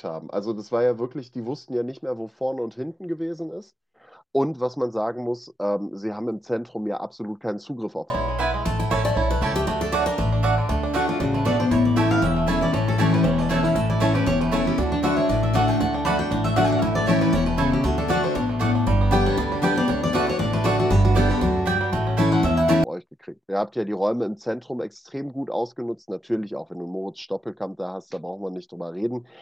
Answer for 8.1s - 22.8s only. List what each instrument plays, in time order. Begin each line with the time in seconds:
Already playing: five-string banjo G#3 B3, steel-string acoustic guitar C#5
8.14 upright bass B1, five-string banjo E4
8.28 five-string banjo G#3
8.39 mandolin B3 E4 B4 G#5, five-string banjo E4
8.54 five-string banjo G#3
8.65 upright bass A1, five-string banjo A3, steel-string acoustic guitar A5
8.79 five-string banjo E4, steel-string acoustic guitar G5
8.91 upright bass A1, mandolin A3 E4 C#5 A5, five-string banjo C#4, steel-string acoustic guitar E5
9.05 five-string banjo A3, steel-string acoustic guitar D5
9.16 upright bass B1, five-string banjo E4, steel-string acoustic guitar C#5
9.30 five-string banjo A3, steel-string acoustic guitar B4
9.41 upright bass C#2, mandolin A3 E4 C#5 A5, five-string banjo G4, steel-string acoustic guitar A4
9.56 five-string banjo A3, steel-string acoustic guitar G4
9.67 upright bass D2, five-string banjo A3, steel-string acoustic guitar F#4
9.81 five-string banjo D4, steel-string acoustic guitar A4
9.92 mandolin A3 F#4 D5 F#5, five-string banjo D4, steel-string acoustic guitar C#5
10.06 five-string banjo D4, steel-string acoustic guitar A#4
10.18 upright bass A1, five-string banjo A3, steel-string acoustic guitar B4
10.32 five-string banjo D4
10.43 mandolin A3 F#4 D5 F#5, five-string banjo D4
10.58 five-string banjo D3
10.69 upright bass D2, steel-string acoustic guitar D3, five-string banjo A3
10.83 five-string banjo D4
10.94 steel-string acoustic guitar D3 A3 D4 F#4, mandolin A3 F#4 D5 F#5, five-string banjo A3
11.08 five-string banjo D4, steel-string acoustic guitar D4 F4 F#4
11.20 upright bass A1, steel-string acoustic guitar C#3 F#4, five-string banjo D4
11.34 five-string banjo A3, steel-string acoustic guitar B4
11.45 steel-string acoustic guitar B2 D5, mandolin A3 F#4 D5 F#5, five-string banjo D4
11.60 five-string banjo D4, steel-string acoustic guitar C5
11.71 upright bass A1, steel-string acoustic guitar A2 C#5, five-string banjo E4
11.85 steel-string acoustic guitar D5
11.96 steel-string acoustic guitar E3 A3 C#4 E4 E5, mandolin A3 E4 C#5 A5, five-string banjo G4
12.11 five-string banjo E4, steel-string acoustic guitar F5
12.22 upright bass E1, steel-string acoustic guitar E2 E5, five-string banjo C#4
12.36 five-string banjo A3
12.47 steel-string acoustic guitar E3 A3 C#4 E4, mandolin A3 E4 C#5 A5, five-string banjo E4
12.61 five-string banjo C#4, steel-string acoustic guitar C#4 E4 D5
12.72 upright bass A1, steel-string acoustic guitar A2 C#5, five-string banjo A3
12.88 five-string banjo C#4, steel-string acoustic guitar A4
12.98 steel-string acoustic guitar E3 A3 C#4 E4 G4, mandolin A3 E4 C#5 A5, five-string banjo G4
13.13 five-string banjo E4, steel-string acoustic guitar B4
13.24 upright bass E1, steel-string acoustic guitar E2 C#5, five-string banjo C#4
13.38 five-string banjo A3, steel-string acoustic guitar D5
13.49 steel-string acoustic guitar E3 A3 C#4 E4 E5, mandolin A3 E4 C#5 A5, five-string banjo C#4
13.63 steel-string acoustic guitar C#4 E4 F5, five-string banjo E4
13.75 upright bass A1, steel-string acoustic guitar A2 E5, five-string banjo A3
13.90 five-string banjo E4, steel-string acoustic guitar D5
14.00 steel-string acoustic guitar E3 A3 C#4 E4 C#5, mandolin A3 E4 C#5 A5, five-string banjo A3
14.14 steel-string acoustic guitar C#4 E4 B4, five-string banjo G4
14.26 upright bass E1, steel-string acoustic guitar E2 C#5, five-string banjo C#4
14.41 five-string banjo A3, steel-string acoustic guitar B4
14.51 steel-string acoustic guitar E3 A3 C#4 E4 A4, mandolin A3 E4 C#5 A5, five-string banjo E4
14.67 five-string banjo C#4, steel-string acoustic guitar G4
14.78 upright bass D2, steel-string acoustic guitar D3 F#4, five-string banjo D4
14.92 steel-string acoustic guitar D4, five-string banjo D4
15.02 steel-string acoustic guitar D3 A3 D4 F#4 E5, five-string banjo D3, mandolin A3 F#4 D5 F#5
15.17 five-string banjo D4, steel-string acoustic guitar C#5
15.29 upright bass A1, steel-string acoustic guitar A2 D5, five-string banjo D4
15.43 five-string banjo D4, steel-string acoustic guitar E5
15.53 steel-string acoustic guitar D3 A3 D4 F#4 F#5, mandolin A3 F#4 D5 F#5, five-string banjo A3
15.68 five-string banjo D4, steel-string acoustic guitar G5
15.80 upright bass D2, steel-string acoustic guitar D3 F#5, five-string banjo A3
15.94 five-string banjo D4, steel-string acoustic guitar G5
16.05 steel-string acoustic guitar D3 A3 D4 F#4 B5, mandolin A3 F#4 D5 F#5, five-string banjo D4
16.19 five-string banjo D4, steel-string acoustic guitar D4 F#4 G5
16.31 upright bass A1, steel-string acoustic guitar A2 F#5, five-string banjo D4
16.44 five-string banjo A3, steel-string acoustic guitar E5
16.56 steel-string acoustic guitar D3 A3 D4 F#4 F#5, mandolin A3 F#4 D5 F#5, five-string banjo D4
16.64 steel-string acoustic guitar G5
16.71 five-string banjo D4, steel-string acoustic guitar F#5
16.81 upright bass A1, steel-string acoustic guitar A2 E5, five-string banjo E4
16.95 five-string banjo A3, steel-string acoustic guitar D5
17.07 steel-string acoustic guitar E3 A3 C#4 E4 C#5, mandolin A3 E4 C#5 A5, five-string banjo G4
17.21 five-string banjo E4, steel-string acoustic guitar B4
17.33 upright bass E1, steel-string acoustic guitar B2 C#5, five-string banjo C#4
17.46 five-string banjo A3, steel-string acoustic guitar B4
17.57 steel-string acoustic guitar C#3 A4, mandolin A3 E4 C#5 A5, five-string banjo E4
17.72 five-string banjo C#4, steel-string acoustic guitar G4
17.84 upright bass D2, steel-string acoustic guitar D3 F#4, five-string banjo A3
17.98 five-string banjo D4, steel-string acoustic guitar A4
18.08 steel-string acoustic guitar D3 A3 D4 F#4 D5, mandolin A3 F#4 D5 F#5, five-string banjo A3
18.24 five-string banjo D4, steel-string acoustic guitar C5
18.35 upright bass A1, steel-string acoustic guitar B2 C#5, five-string banjo D4
18.49 five-string banjo A3
18.59 steel-string acoustic guitar A2, mandolin A3 F#4 D5 F#5, five-string banjo D4
18.75 five-string banjo D4
18.87 upright bass G1, steel-string acoustic guitar G2, five-string banjo G3
19.01 five-string banjo B3
19.11 steel-string acoustic guitar D3 G3 B3 G4, mandolin B3 G4 D5 G5, five-string banjo D4
19.26 five-string banjo G3, steel-string acoustic guitar C#5
19.37 upright bass D2, steel-string acoustic guitar D3 D5, five-string banjo B3
19.52 five-string banjo D4, steel-string acoustic guitar G4
19.62 steel-string acoustic guitar D3 G3 B3 G4 B4, mandolin B3 G4 D5 G5, five-string banjo G4
19.76 five-string banjo G3, steel-string acoustic guitar B3 G4 D5
19.88 upright bass D2, steel-string acoustic guitar D3 C#5, five-string banjo D4
20.03 five-string banjo D4, steel-string acoustic guitar D5
20.13 steel-string acoustic guitar D3 A3 D4 F#4 B4, mandolin A3 F#4 D5 F#5, five-string banjo A3
20.27 five-string banjo D4, steel-string acoustic guitar D4 F#4 C#5
20.39 upright bass A1, steel-string acoustic guitar A2 D5, five-string banjo D4
20.53 five-string banjo A3, steel-string acoustic guitar B4
20.64 steel-string acoustic guitar D3 A3 D4 F#4 A4, mandolin A3 F#4 D5 F#5, five-string banjo D4
20.79 five-string banjo D4, steel-string acoustic guitar F#4
20.90 upright bass G1, steel-string acoustic guitar G2 G4, five-string banjo B3
21.05 five-string banjo D4, steel-string acoustic guitar F#4
21.15 steel-string acoustic guitar D3 G3 B3 G4 A4, mandolin B3 G4 D5 G5, five-string banjo B3
21.29 five-string banjo D3, steel-string acoustic guitar B3 G4
21.41 upright bass D2, steel-string acoustic guitar F#2 F#4, five-string banjo D4
21.66 steel-string acoustic guitar G2, mandolin B3 G4 D5 G5, five-string banjo D4
21.81 five-string banjo G3
21.92 upright bass A1, steel-string acoustic guitar A2, five-string banjo A3
22.07 five-string banjo C#4
22.17 steel-string acoustic guitar E3 A3 C#4 E4, mandolin A3 E4 C#5 A5, five-string banjo E4
22.32 five-string banjo A3, steel-string acoustic guitar F#5
22.43 steel-string acoustic guitar E2 E5, upright bass E2, five-string banjo C#4
22.57 five-string banjo E4, steel-string acoustic guitar F#5
22.68 steel-string acoustic guitar E3 A3 C#4 E4 A5, mandolin A3 E4 C#5 A5, five-string banjo G4